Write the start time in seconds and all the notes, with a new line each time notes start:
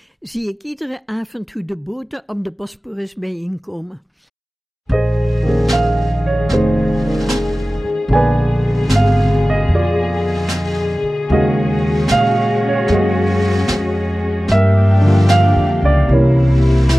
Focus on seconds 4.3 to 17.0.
4.88 A#1 D#3 G#4 D#5, brush sweep
4.93 G#4 C5
5.43 D#3 A#3 C#4
5.49 G#4
5.68 F5, snare, hi-hat pedal
6.26 C#5
6.49 F1, brush sweep, snare
6.53 D#4 G#4 C5
7.05 C#4 D#4 A#4
7.29 snare, hi-hat pedal
7.84 muted upright bass stroke
8.08 A#1 B2 D3 A#3 B3 G#4, brush sweep
8.13 B4 D5 G#5
8.88 G#1, snare, hi-hat pedal
8.95 F5
9.50 D#5
9.68 F2, brush sweep
9.75 F4 G#4 D5
10.49 snare, hi-hat pedal
11.02 muted upright bass stroke
11.28 D#2 C#3 D#3 G#3 C#4 F#4 D#5 F5, brush sweep
11.33 F#4 G#4
12.08 A#2 F5, snare, hi-hat pedal
12.69 C#5
12.88 F#2 G#3 A#3, brush sweep, snare
12.92 F#4 G#4 D#5
13.68 F2, snare, hi-hat pedal
14.47 G2 F3 A#3 D4 G4, brush sweep, snare
14.52 A#4 E5
15.01 D3 G3 A#3
15.07 F4
15.29 F5, snare, hi-hat pedal
15.56 F2
15.82 C#2 D5
16.07 C2 C3 E3 C#5, brush sweep
16.12 C3 A#3 C#4 E4 A#4
16.89 E4, snare, hi-hat pedal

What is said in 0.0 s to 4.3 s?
zie ik iedere avond hoe de boten op de Bosporus bijeenkomen.